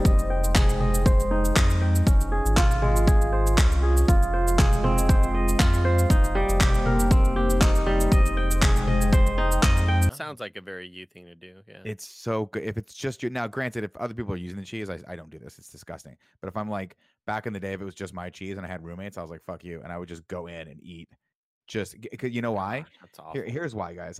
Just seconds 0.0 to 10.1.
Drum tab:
SH |xx-xxx-xxx-xxx-x|xx-xxx-xxx-xxx-x|xx-xxx-xxx-xxx-x|xx-xxx-xxx-xxx-x|
CP |----x-------x---|----x-------x---|----x-------x---|----x-------x---|
T2 |----o-o---------|----o-o---------|----o-o---------|----o-o---------|
BD |o---o---o---o---|o---o---o---o---|o---o---o---o---|o---o---o---o---|

SH |xx-xxx-xxx-xxx-x|
CP |----x-------x---|
T2 |----o-o---------|
BD |o---o---o---o---|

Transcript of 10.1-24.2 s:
It sounds like a very you thing to do. Yeah. It's so good. If it's just you now, granted, if other people are using the cheese, I, I don't do this. It's disgusting. But if I'm like back in the day, if it was just my cheese and I had roommates, I was like, fuck you. And I would just go in and eat. Just because you know ah, why? That's awful. Here, here's why, guys.